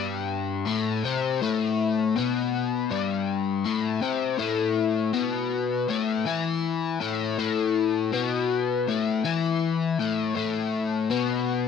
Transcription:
Already playing: G2 G3
0.66 A2 A3
1.04 C3 C4
1.42 A2 A3
2.16 B2 B3
2.90 G2 G3
3.65 A2 A3
4.02 C3 C4
4.38 A2 A3
5.13 B2 B3
5.89 A2 A3
6.25 E3 E4
7.00 A2 A3
7.38 A2 A3
8.13 B2 B3
8.88 A2 A3
9.25 E3 E4
9.99 A2 A3
10.35 A2 A3
11.10 B2 B3

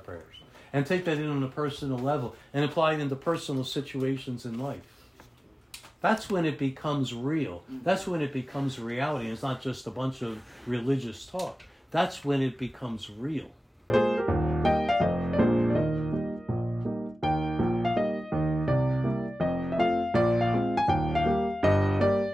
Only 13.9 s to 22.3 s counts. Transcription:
13.92 G#3 A#3 F4 G#4 C5
14.17 G4 A#4
14.28 D#1 D#2
14.64 G3 A#3 D#4 D#5 G5
14.89 D5 F5
15.00 F1 F2 F3 A3 C4 C5 D#5
15.33 D5
15.38 A#1 A#2 G#3 A#3 D4 G#4 C5
15.70 D5
15.75 D#2 D#3 A#4 D#5
16.12 G3 A#3 D#4
16.49 A#1 A#2
16.85 G3 A#3 D#4
17.23 D#2 D#3 G5
17.59 A#1 A#2
17.85 F5
17.96 G3 A#3 D#4 D#5
18.32 D#2 D#3
18.67 C2 C3 D5
19.04 G3 A#3 E4
19.40 F1 F2 D#5
19.72 E5
19.78 A3 C4 F4 F5
20.14 A#1 A#2 D5
20.41 F5
20.53 G#3 C4 F4
20.77 G#5
20.88 D#1 D#2 G5
21.15 F5
21.25 G3 A#3 G4
21.63 G1 G2 D#5
22.00 G3 A#3 G4 D5

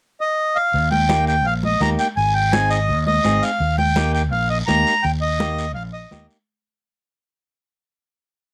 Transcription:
0.21 D#5
0.56 F5
0.73 D#2, high conga, long guiro
0.91 G5, high conga
1.09 A#3 D#4 G4, high conga, short guiro
1.27 G5, short guiro
1.45 A#1 F5, high conga, long guiro
1.63 D#5, high conga
1.80 D#2 A#3 D#4 G4 A#5, high conga, short guiro
1.99 G5, short guiro
2.17 G#1 G#5, high conga, long guiro
2.34 G5
2.52 C4 D#4 G#4 G#5, high conga, short guiro
2.70 D#5, short guiro
2.88 D#2, high conga, long guiro
3.07 D#5, high conga
3.24 G#1 C4 D#4 G#4, high conga, short guiro
3.43 F5, short guiro
3.60 D#2, high conga, long guiro
3.78 G5, high conga
3.96 A#3 D#4 G4, high conga, short guiro
4.14 G5, short guiro
4.32 A#1 F5, high conga, long guiro
4.50 D#5
4.67 D#2 A#3 D#4 G4 A#5, high conga, short guiro
4.87 short guiro
5.03 D#2 G5, high conga, long guiro
5.22 D#5
5.40 A#3 D#4 G4, high conga, short guiro
5.58 short guiro
5.75 A#1 F5, high conga, long guiro
5.93 D#5
6.11 D#2 A#3 D#4 G4, high conga, short guiro
6.30 short guiro

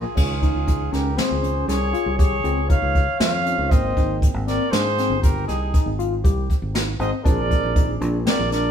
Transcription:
Already playing: D#4 F4 G#4 A#4 D5
0.15 C#2 C#4 D#4 F4, kick, crash
0.42 D#4, kick, closed hi-hat
0.55 C#2
0.67 D#4, kick, closed hi-hat
0.92 C#2 C#4 G4 A#4, snare, closed hi-hat
1.17 C4 G#4 C5, snare, closed hi-hat
1.31 C#2
1.43 C#4, closed hi-hat
1.68 C2 G#4 C#5, snare, closed hi-hat
1.93 F4, closed hi-hat
2.06 C2
2.18 G4 G#4 C#5, kick, closed hi-hat
2.44 C#2 C4, closed hi-hat
2.69 D#4 C#5 F5, kick, closed hi-hat
2.82 C#2
2.95 kick, closed hi-hat
3.20 F2 F4 C#5 F5, snare, closed hi-hat
3.45 C4 C#4 D#4 F4, closed hi-hat
3.58 C#2
3.70 G#1 A#3 C4 C5 D#5 G5, kick, closed hi-hat
3.97 G#1 D#4, kick, closed hi-hat
4.22 kick, closed hi-hat
4.34 G#1
4.47 C4 A#4 D5, snare, closed hi-hat
4.71 G#2 D4 G#4 C5, snare, closed hi-hat
4.98 C4, snare, closed hi-hat
5.10 G1
5.22 G4 A#4, kick, closed hi-hat
5.47 C2 D#4 G#4, snare, closed hi-hat
5.74 D#4, kick, closed hi-hat
5.86 G#1
5.99 F4, closed hi-hat
6.24 C2 G4, kick, closed hi-hat
6.50 kick, closed hi-hat
6.62 G#1
6.74 D#4, snare, closed hi-hat
6.99 G#1 C4 C5 D#5, closed hi-hat
7.24 A#1 C4 D4 G#4 A#4 D5, kick, closed hi-hat
7.50 D#4, kick, closed hi-hat
7.63 A#1
7.76 D#4, kick, closed hi-hat
8.01 A#1 D4, closed hi-hat
8.26 C4 A#4 D5, snare, closed hi-hat
8.39 A#1
8.51 D4 A#4 D5, snare, closed hi-hat

